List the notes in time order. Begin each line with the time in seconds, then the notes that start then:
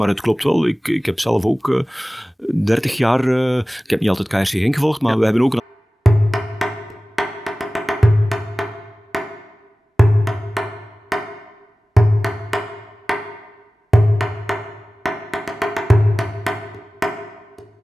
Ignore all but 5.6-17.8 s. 6.06 darbuka dum
6.34 darbuka tek
6.61 darbuka tek
6.90 darbuka ka
7.18 darbuka tek
7.47 darbuka tek
7.61 darbuka ka
7.75 darbuka tek
7.89 darbuka ka
8.03 darbuka dum
8.32 darbuka tek
8.59 darbuka tek
9.15 darbuka tek
9.99 darbuka dum
10.27 darbuka tek
10.57 darbuka tek
11.12 darbuka tek
11.97 darbuka dum
12.24 darbuka tek
12.53 darbuka tek
13.09 darbuka tek
13.93 darbuka dum
14.21 darbuka tek
14.49 darbuka tek
15.06 darbuka tek
15.34 darbuka tek
15.48 darbuka ka
15.62 darbuka tek
15.77 darbuka ka
15.90 darbuka dum
16.19 darbuka tek
16.47 darbuka tek
16.74 darbuka ka
17.02 darbuka tek
17.58 darbuka ka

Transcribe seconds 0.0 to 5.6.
Maar het klopt wel. Ik, ik heb zelf ook 30 jaar, eh, ik heb niet altijd KRC Genk gevolgd, maar we hebben ook een